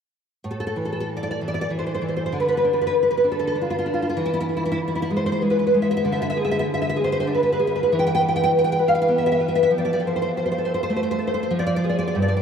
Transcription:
0.44 A2
0.51 A4
0.60 A4
0.67 A4
0.76 E3
0.85 A4
0.92 A4
1.00 A4
1.17 D5
1.23 D5
1.31 D5
1.41 E3
1.48 D5
1.54 D5
1.61 D5
1.70 E3
1.79 C5
1.87 C5
1.94 C5
2.02 E3
2.08 C5
2.16 C5
2.26 C5
2.32 D3
2.40 B4
2.48 B4
2.57 B4
2.64 D4
2.73 B4
2.81 B4
2.87 B4
3.03 B4
3.11 B4
3.17 B4
3.24 D4
3.32 A4
3.39 A4
3.47 A4
3.55 D4
3.62 F4
3.70 F4
3.79 F4
3.86 D4
3.94 F4
4.02 F4
4.09 F4
4.17 E3
4.26 E4
4.34 E4
4.40 E4
4.49 E4
4.57 E4
4.66 E4
4.72 E4
4.88 E4
4.95 E4
5.02 E4
5.10 G#3
5.17 C5
5.26 C5
5.32 C5
5.42 G#3
5.50 B4
5.59 B4
5.67 B4
5.74 G#3
5.82 E5
5.91 E5
5.97 E5
6.05 D3
6.12 E5
6.22 E5
6.30 E5
6.37 G#4
6.45 E5
6.51 E5
6.59 E5
6.74 E5
6.82 E5
6.89 E5
6.96 G#4
7.04 C5
7.12 C5
7.20 C5
7.27 D4
7.35 B4
7.43 B4
7.52 B4
7.59 G#4
7.67 B4
7.76 B4
7.83 B4
7.92 E3
7.99 G5
8.07 G5
8.15 G5
8.21 B4
8.29 G5
8.36 G5
8.44 G5
8.58 G5
8.64 G5
8.72 G5
8.79 B4
8.88 F5
8.95 F5
9.02 F5
9.08 B3
9.18 E5
9.26 E5
9.32 E5
9.40 B4
9.48 E5
9.55 E5
9.63 E5
9.71 F3
9.78 D5
9.85 D5
9.93 D5
10.00 A4
10.07 C5
10.16 C5
10.22 C5
10.37 C5
10.46 C5
10.52 C5
10.58 A4
10.65 C5
10.74 C5
10.83 C5
10.90 A3
10.96 C5
11.03 C5
11.11 C5
11.19 A4
11.27 C5
11.34 C5
11.43 C5
11.51 F3
11.59 D5
11.67 D5
11.76 D5
11.84 G#4
11.89 D5
11.99 D5
12.07 D5
12.15 G2
12.22 D5
12.28 D5
12.37 D5

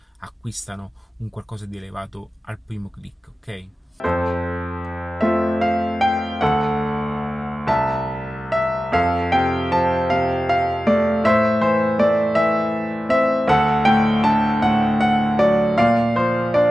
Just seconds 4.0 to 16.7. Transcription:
4.04 F2 A4 C5
5.21 A3 C4 F4 E5
5.61 F5
6.01 G5
6.41 D2 A4 F#5
7.67 C2 E5 A5
8.52 E5
8.92 F2 A4 F5
9.32 C3 G5
9.72 F3 A5
10.10 C3 F5
10.49 F5
10.87 A3 D5
11.24 A2 C5 E5
11.61 E3 C5
11.99 A3 D5
12.35 E3 E5
13.09 C4 E5
13.48 D2 A4 F#5
13.85 A2 G5
14.24 D3 A5
14.62 A2 F#5
15.01 F#5
15.39 F#3 D5
15.77 A#2 D5 F5
16.16 F3 C5
16.54 D4 D5

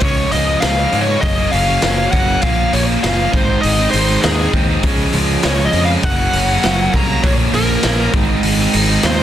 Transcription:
0.00 C#2 C#3 F3 G#3 C#4 C#5, kick, open hi-hat
0.32 C#2 C#3 F3 G#3 C#4 D#5, open hi-hat
0.60 C#2 C#3 F3 G#3 C#4 F5, snare, open hi-hat
0.77 F3 G#3 C#4
0.91 G#2 C#3 F3 G#3 C#4, open hi-hat
1.01 C#5
1.06 F3 G#3 C#4
1.21 F#1 F#2 C#3 F#3 A#3 C#4 D#5, kick, open hi-hat
1.38 F#3 A#3 C#4
1.51 F#1 C#3 F#3 A#3 C#4 F5, open hi-hat
1.67 F#3 A#3 C#4
1.82 F#1 F#2 C#3 F#3 A#3 C#4, snare, open hi-hat
2.12 F#1 C#3 F#3 A#3 C#4 F#5, kick, open hi-hat
2.28 F#3 A#3 C#4
2.42 A#1 A#2 F3 A#3 C#4 F5, kick, open hi-hat
2.73 A#1 A#2 F3 A#3 C#4 C#5, open hi-hat
3.02 F#1 A#2 F3 A#3 C#4 F5, snare, open hi-hat
3.18 F3 A#3 C#4
3.32 G#1 G#2 D#3 G#3 C4 D#4 C5, kick, open hi-hat
3.48 G#3 C4 D#4
3.61 G#1 G#3 D#5, open hi-hat
3.79 G#3 C4 D#4
3.91 G#1 D#3 C5, open hi-hat
3.95 G#3 C4 D#4
4.09 G#3 C4 D#4
4.21 D#2 G#2 D#3 G#3 C4 D#4 G#4, snare, open hi-hat
4.53 D#2 D#3 G#3 C4 D#4, kick, open hi-hat
4.68 G#3 C4 D#4
4.83 C#2 C#3 F3 G#3 C#4, kick, open hi-hat
5.13 C#2 C#3 F3 G#3 C#4, open hi-hat
5.43 C#2 C#3 F3 G#3 C#4 C#5, snare, open hi-hat
5.58 F3 G#3 C#4
5.66 D#5
5.73 F2 C#3 F3 G#3 C#4, open hi-hat
5.85 C#4 F5
5.90 F3 G#3
6.03 F#1 F#2 C#3 F#3 A#3 C#4 F#5, kick, open hi-hat
6.19 F#3 A#3 C#4
6.33 F#1 C#3 F#3 A#3 C#4, open hi-hat
6.49 F#3 A#3 C#4
6.63 F#1 F#2 C#3 F#3 A#3 C#4, snare, open hi-hat
6.92 C2 C#3 F#3 A#3 C#4 A#5, kick, open hi-hat
7.07 F#3 A#3 C#4
7.21 A#1 A#2 F3 A#3 C#4 C#5, kick, open hi-hat
7.52 A#1 A#2 F3 A#3 C#4 A#4, open hi-hat
7.82 A#1 A#2 F3 A#3 C#4, snare, open hi-hat
7.98 F3 A#3 C#4
8.11 G#1 G#2 D#3 G#3 C4 D#4, kick, open hi-hat
8.28 G#3 C4 D#4
8.43 G#1 G#3, open hi-hat
8.59 G#3 C4 D#4
8.73 G#1 D#3 G#3 C4 D#4, open hi-hat
8.87 G#3 C4 D#4
9.03 D#2 G#2 D#3 G#3 C4 D#4 C5, snare, open hi-hat

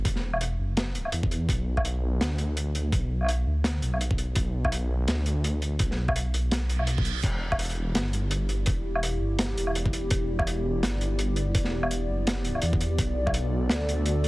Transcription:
0.05 E1, kick, closed hi-hat
0.16 snare
0.33 low woodblock
0.41 closed hi-hat
0.59 F#1
0.77 snare, closed hi-hat
0.95 closed hi-hat
1.05 low woodblock
1.12 E2, closed hi-hat
1.23 kick
1.31 closed hi-hat
1.49 B1, kick, closed hi-hat
1.77 kick, low woodblock
1.85 closed hi-hat
2.21 D2, snare, closed hi-hat
2.38 closed hi-hat
2.57 closed hi-hat
2.75 closed hi-hat
2.92 B1, kick, closed hi-hat
3.21 low woodblock
3.23 low woodblock
3.25 low woodblock
3.26 closed hi-hat, low woodblock
3.47 D2
3.64 snare, closed hi-hat
3.82 B1, closed hi-hat
3.94 low woodblock
4.01 closed hi-hat
4.11 kick
4.18 closed hi-hat
4.36 B1, kick, closed hi-hat
4.65 kick, low woodblock
4.72 closed hi-hat
5.08 D2, snare, closed hi-hat
5.26 closed hi-hat
5.44 closed hi-hat
5.62 closed hi-hat
5.79 B1, kick, closed hi-hat
5.91 snare
6.08 kick, low woodblock
6.16 closed hi-hat
6.34 B1, closed hi-hat
6.51 snare, closed hi-hat, reverse cymbal
6.70 closed hi-hat
6.79 low woodblock
6.87 closed hi-hat
6.98 kick
7.05 closed hi-hat
7.23 E1 B3 E4 G4 D5, kick, closed hi-hat, crash
7.52 kick, low woodblock
7.59 closed hi-hat
7.62 closed hi-hat
7.65 closed hi-hat
7.69 closed hi-hat
7.74 closed hi-hat
7.95 G1, snare, closed hi-hat
8.13 closed hi-hat
8.31 closed hi-hat
8.49 closed hi-hat
8.66 E1, kick, closed hi-hat
8.95 low woodblock
9.03 closed hi-hat
9.21 G1
9.39 snare, closed hi-hat
9.57 E1, closed hi-hat
9.67 low woodblock
9.75 closed hi-hat
9.86 kick
9.93 closed hi-hat
10.11 E1, kick, closed hi-hat
10.39 kick, low woodblock
10.47 closed hi-hat
10.83 G1, snare, closed hi-hat
11.01 closed hi-hat
11.19 closed hi-hat
11.36 closed hi-hat
11.55 E1, kick, closed hi-hat
11.64 snare
11.83 low woodblock
11.91 closed hi-hat
12.09 F#1
12.27 snare, closed hi-hat
12.45 closed hi-hat
12.55 low woodblock
12.62 E2, closed hi-hat
12.73 kick
12.81 closed hi-hat
12.98 B1 F#4 A4, kick, closed hi-hat
13.27 kick, low woodblock
13.34 closed hi-hat
13.70 D2, snare, closed hi-hat
13.89 closed hi-hat
14.06 closed hi-hat
14.24 closed hi-hat

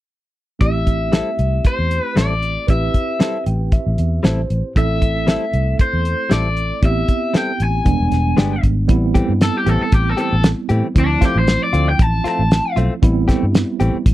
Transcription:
0.59 A1 A3 C4 E4 G4 E5, kick, closed hi-hat
0.87 kick, closed hi-hat
1.12 G3 C4 E4 A4, snare, closed hi-hat
1.39 C2, closed hi-hat
1.65 C5, kick, closed hi-hat
1.79 E2
1.91 closed hi-hat
2.02 B4
2.16 A1 G3 C4 E4 A4 D5, snare, closed hi-hat
2.43 closed hi-hat
2.67 A1 C4 E4 G4 B4 E5, kick, closed hi-hat
2.94 kick, closed hi-hat
3.20 G3 C4 E4 A4, snare, closed hi-hat
3.46 A1 G5, closed hi-hat
3.72 E5, kick, closed hi-hat
3.87 A1
3.98 E2, closed hi-hat
4.23 A1 G3 C4 E4 A4 C5, snare, closed hi-hat
4.50 A1, closed hi-hat
4.75 A1 A3 C4 E4 A4 E5, kick, closed hi-hat
5.02 kick, closed hi-hat
5.27 G3 C4 E4 A4, snare, closed hi-hat
5.53 C2, closed hi-hat
5.79 C5, kick, closed hi-hat
5.93 E2
6.05 closed hi-hat
6.30 A1 G3 C4 E4 A4 D5, snare, closed hi-hat
6.57 closed hi-hat
6.82 A1 B3 C4 E4 G4 E5, kick, closed hi-hat
7.08 kick, closed hi-hat
7.34 G3 C4 E4 A4 G5, snare, closed hi-hat
7.60 A1 G#5, closed hi-hat
7.84 E1 G3 G#3 B3 D4, kick, closed hi-hat
8.00 E1
8.12 E1, snare, closed hi-hat
8.37 G1 G#3 B3 D4 G4, snare, closed hi-hat
8.63 G#1, kick, closed hi-hat
8.88 A1 G3 B3 C4 E4, kick, closed hi-hat
9.15 E3 A3 C4 G4, kick, closed hi-hat
9.29 G2
9.41 A4, snare, closed hi-hat
9.58 G4
9.66 A1 E3 A3 C4 G4 A4, closed hi-hat
9.83 A4
9.92 A1 G4, kick, closed hi-hat
10.09 A4
10.17 E3 A3 C4 G4 A4, closed hi-hat
10.33 A1
10.44 snare, closed hi-hat
10.69 A2 E3 A3 C4 G4, closed hi-hat
10.95 D2 F3 A3 C4 E4, kick, closed hi-hat
10.99 D4
11.21 A3 C4 F4, kick, snare, closed hi-hat
11.25 G4
11.36 A1 C5
11.47 snare, closed hi-hat
11.64 D5
11.73 D2 A3 C4 F4, closed hi-hat
11.89 G5
11.99 A1 A5, kick, closed hi-hat
12.24 A3 C4 F4 A5, muted fingered electric bass stroke, snare, closed hi-hat
12.39 A1
12.51 snare, closed hi-hat
12.76 B1 A3 C4 F4, closed hi-hat
13.02 A1 G3 B3 C4 E4, kick, closed hi-hat
13.28 E3 A3 C4 G4, kick, snare, closed hi-hat
13.43 G2
13.55 snare, closed hi-hat
13.80 A1 E3 A3 C4 G4, closed hi-hat
13.95 muted fingered electric bass stroke
14.06 A1, kick, closed hi-hat

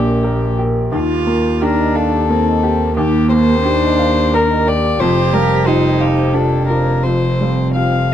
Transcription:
Already playing: A#1 A#3 G4 D5
0.06 A#4
0.23 G4 A#4
0.41 G5
0.58 G4 A#4
0.92 D#2 D#4 F4
1.11 G4
1.27 A#3 A#4
1.45 G4
1.62 D4 D#4 G4 A#4
1.80 D#5
1.95 G4 A4 F5
2.15 G4
2.30 A#3 C4 D#4
2.48 D#5
2.63 G4
2.97 D#2 A#3 D#4 G4
3.15 G4
3.31 A#3 A#4 C5
3.48 G4
3.65 D4 D#4 G4
3.83 D#5
3.99 G4 F5
4.17 G4
4.34 D#4 A#4
4.50 D#5
4.66 G4 D5
4.99 F1 F2 F4 G4 C5
5.17 C5
5.33 G3 A#4 F5
5.49 C5
5.66 D#4 F4 G4 C5
5.83 G5
5.99 G4 C5 F5
6.17 C5
6.33 D4 F4 G4 A4
6.51 G5
6.68 F4 A#4 C5
7.03 F2 C4 F4 C5
7.40 G3 F5
7.58 C5
7.74 F4 G4 F5

